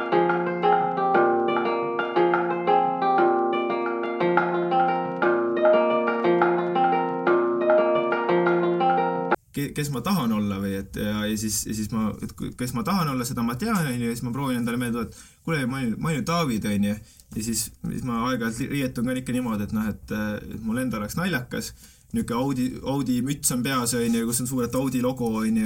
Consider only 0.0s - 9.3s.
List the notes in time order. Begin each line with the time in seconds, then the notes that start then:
Already playing: A#2 A#3 C4 G4 D5 F5
0.12 F3 G#4, calabash thump
0.29 calabash click
0.46 C5, calabash thump
0.63 C4 G#4, calabash click
0.73 calabash click
0.81 calabash thump, calabash click
0.97 G4
1.14 A#2, calabash thump, calabash click
1.23 calabash click
1.48 D5, calabash thump
1.57 calabash click
1.65 A#3
1.82 calabash thump
1.99 F5, calabash click
2.16 F3 G#4, calabash thump, calabash click
2.34 calabash click
2.50 C5, calabash thump
2.67 C4 G#4
2.85 calabash thump
3.02 G4
3.18 A#2, calabash thump, calabash click
3.52 D5, calabash thump
3.69 A#3, calabash thump
3.86 calabash click
4.03 F5, calabash click
4.20 F3, calabash thump
4.29 calabash click
4.37 F4, calabash click
4.54 F4
4.63 calabash thump, calabash click
4.71 C4
4.80 calabash click
4.88 A#4, calabash click
5.05 calabash thump
5.22 A#2, calabash click
5.31 calabash click
5.48 calabash thump
5.56 D#5, calabash click
5.65 calabash click
5.73 A#3, calabash click
5.90 D5, calabash thump, calabash click
6.07 A#4, calabash click
6.24 F3, calabash thump
6.41 F4, calabash click
6.58 F4
6.67 calabash thump, calabash click
6.75 C4
6.84 calabash click
6.92 A#4, calabash click
7.10 calabash thump
7.27 A#2, calabash click
7.53 calabash thump
7.61 D#5, calabash click
7.70 calabash click
7.78 A#3, calabash click
7.95 D5, calabash thump, calabash click
8.12 A#4, calabash click
8.29 F3, calabash thump
8.38 calabash click
8.46 F4, calabash click
8.63 F4
8.73 calabash thump, calabash click
8.80 C4
8.90 calabash click
8.97 A#4, calabash click
9.15 calabash thump
9.31 A#2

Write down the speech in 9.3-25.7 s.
kes ma tahan olla või et ja, ja siis, ja siis ma, et kes ma tahan olla, seda ma tean, on ju, ja siis ma proovin endale meelde tuletada, kuule, ma olen, ma olen ju Taavid, on ju. Ja siis, siis ma aeg-ajalt riietun ka ikka niimoodi, et noh, et, et mul endal oleks naljakas niisugune Audi, Audi müts on peas, on ju, kus on suurelt Audi logo, on ju,